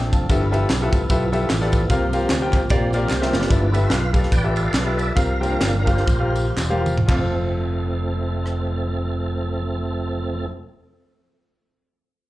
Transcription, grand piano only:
0.00 0.12 E5 medium
0.00 0.12 G5 medium
0.12 0.51 F5 medium
0.12 0.50 A5 medium
0.29 0.89 G2 medium
0.29 0.43 F4 medium
0.29 0.43 G4 medium
0.29 0.44 A4 medium
0.29 0.44 B4 medium
0.29 0.44 E5 loud
0.51 0.68 F4 medium
0.51 0.68 G4 medium
0.51 0.68 A4 medium
0.51 0.68 B4 medium
0.51 0.68 E5 loud
0.82 1.00 F4 medium
0.82 1.00 G4 medium
0.82 1.00 A4 medium
0.82 1.01 B4 medium
0.82 1.01 E5 loud
1.10 1.24 F4 loud
1.10 1.24 G4 medium
1.10 1.24 A4 medium
1.10 1.24 B4 medium
1.10 1.24 E5 loud
1.32 1.48 F4 loud
1.32 1.48 G4 medium
1.32 1.48 A4 medium
1.32 1.48 B4 medium
1.32 1.49 E5 loud
1.61 1.80 F4 loud
1.61 1.80 G4 medium
1.61 1.80 A4 medium
1.61 1.80 B4 medium
1.61 1.80 D5 loud
1.90 2.49 C3 medium
1.90 2.04 F4 medium
1.90 2.04 G4 medium
1.90 2.04 A#4 medium
1.90 2.04 C5 medium
1.90 2.04 F5 loud
2.13 2.29 F4 loud
2.13 2.29 G4 medium
2.13 2.29 A#4 medium
2.13 2.29 C5 medium
2.13 2.29 F5 loud
2.42 2.60 F4 medium
2.42 2.60 G4 medium
2.42 2.60 A#4 medium
2.42 2.60 C5 medium
2.42 2.61 G5 loud
2.70 2.84 F4 medium
2.70 2.84 G4 medium
2.70 2.85 A#4 medium
2.70 2.85 C5 medium
2.70 2.85 F5 loud
2.93 3.09 F4 loud
2.93 3.09 G4 medium
2.93 3.10 A#4 medium
2.93 3.10 C5 medium
2.93 3.09 D5 loud
3.21 3.40 F4 medium
3.21 3.40 G4 medium
3.21 3.40 A#4 medium
3.21 3.40 C5 medium
3.21 3.40 E5 loud
3.49 4.10 G2 medium
3.49 3.64 F4 medium
3.49 3.64 G4 medium
3.49 3.65 A4 medium
3.49 3.65 B4 medium
3.49 3.64 E5 medium
3.73 3.96 F4 medium
3.73 3.96 G4 medium
3.73 3.96 A4 medium
3.73 3.96 B4 medium
3.73 3.96 E5 medium
4.13 4.30 F4 medium
4.13 4.30 G4 medium
4.13 4.30 A4 medium
4.13 4.30 B4 medium
4.13 4.30 F5 medium
4.43 4.68 F4 medium
4.43 4.69 G4 medium
4.43 4.68 A4 medium
4.43 4.69 B4 medium
4.43 4.69 E5 medium
4.84 5.05 F4 medium
4.84 5.05 G4 medium
4.84 5.05 A4 medium
4.84 5.05 B4 medium
4.84 5.05 E5 medium
5.15 5.83 C3 medium
5.15 5.31 F4 medium
5.15 5.31 G4 medium
5.15 5.31 A#4 medium
5.15 5.31 C5 medium
5.15 5.32 F5 medium
5.40 5.66 F4 medium
5.40 5.66 G4 medium
5.40 5.66 A#4 medium
5.40 5.66 C5 medium
5.40 5.66 G5 medium
5.85 6.05 F4 medium
5.85 6.05 G4 medium
5.85 6.05 A#4 medium
5.85 6.05 C5 medium
5.85 6.05 F5 medium
6.19 6.49 F4 medium
6.19 6.50 G4 medium
6.19 6.50 A#4 medium
6.19 6.50 C5 medium
6.19 6.50 F5 medium
6.70 6.95 F4 medium
6.70 6.95 G4 medium
6.70 6.95 A#4 medium
6.70 6.95 C5 medium
6.70 6.95 F5 loud
7.06 10.45 F2 medium
7.06 10.43 F4 medium
7.06 10.44 A4 medium
7.06 10.46 C5 medium
7.10 10.47 F5 medium

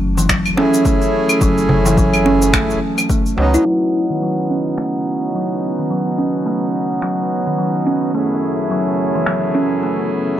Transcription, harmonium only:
0.55 2.78 A3 medium
0.55 2.78 C#4 medium
0.55 2.79 E4 medium
0.55 2.80 G#4 loud
3.37 3.93 F#3 loud
3.37 3.62 B3 medium
3.37 3.64 C#4 loud
3.37 3.65 D#4 loud
3.64 8.11 B3 medium
3.64 8.11 C#4 medium
3.64 8.12 D#4 medium
3.68 8.13 F#4 medium
8.13 10.39 F#2 medium
8.13 10.39 A3 medium
8.13 10.39 C#4 medium
8.13 10.39 E4 medium
8.13 10.39 G#4 medium

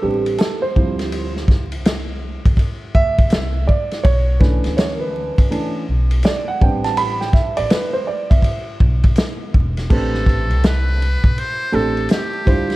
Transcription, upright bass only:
0.03 0.35 A1 medium
0.76 1.73 D2 medium
1.73 2.36 C2 medium
2.46 2.57 E2 medium
2.95 3.27 D2 medium
3.33 3.64 C2 medium
4.05 4.57 B1 loud
4.66 5.29 D2 medium
5.38 5.50 C#2 medium
5.89 6.20 B1 medium
6.62 7.45 A1 medium
7.58 7.70 A1 medium
8.31 8.43 C2 medium
8.81 9.13 B1 medium
9.55 9.86 E1 medium
9.91 10.51 A1 loud
10.51 11.14 C2 medium
11.24 11.36 B1 medium
11.74 12.05 A1 medium
12.47 12.75 D2 medium

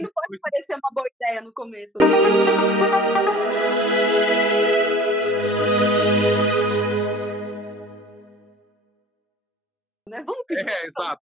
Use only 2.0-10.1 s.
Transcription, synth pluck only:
2.02 2.09 D#4 medium
2.13 2.21 G4 medium
2.24 2.40 G#4 medium
2.47 2.55 G4 medium
2.59 2.74 D#4 medium
2.81 2.89 G4 medium
2.93 3.08 G4 medium
3.15 3.23 G4 medium
3.27 3.34 G#4 medium

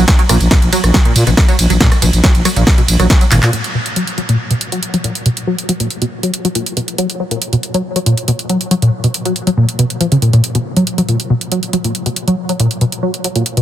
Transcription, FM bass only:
0.29 0.37 A#1 medium
0.41 0.48 A#1 medium
0.62 0.70 A#1 medium
0.84 0.91 A#1 medium
1.16 1.24 A#2 medium
1.27 1.34 A#1 medium
1.59 1.67 A#1 loud
1.70 1.78 A#1 medium
2.02 2.10 A#1 loud
2.13 2.21 A#1 medium
2.35 2.42 A#1 medium
2.56 2.64 A#1 medium
2.88 2.96 A#1 medium
3.00 3.07 A#1 medium
3.32 3.40 G#1 loud
3.43 3.50 A#2 medium

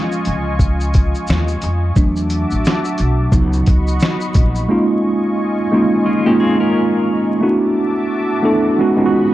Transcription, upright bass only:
0.27 1.11 C#2 medium
1.29 1.58 D#2 medium
1.63 1.92 F2 medium
1.97 2.43 E2 loud
2.52 2.63 A1 medium
3.00 3.29 B1 medium
3.33 3.62 C#2 loud
3.68 3.97 C#2 medium
4.36 4.65 A#1 medium

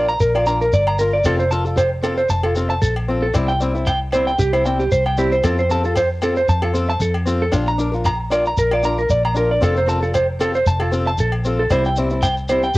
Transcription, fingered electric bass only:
0.00 0.17 A#1 loud
0.20 0.69 A#1 loud
0.73 1.22 G1 loud
1.26 2.26 F1 loud
2.30 2.79 F1 loud
2.82 3.31 A#1 loud
3.36 4.36 C2 loud
4.39 4.88 C2 medium
4.92 5.40 C2 loud
5.44 6.45 F2 loud
6.48 6.97 F2 medium
7.00 7.49 F2 loud
7.52 8.53 A#1 loud
8.57 9.06 A#1 medium
9.09 9.58 A#1 loud
9.62 10.63 F1 loud
10.66 11.15 F1 loud
11.19 11.67 A#1 loud
11.70 12.72 C2 loud

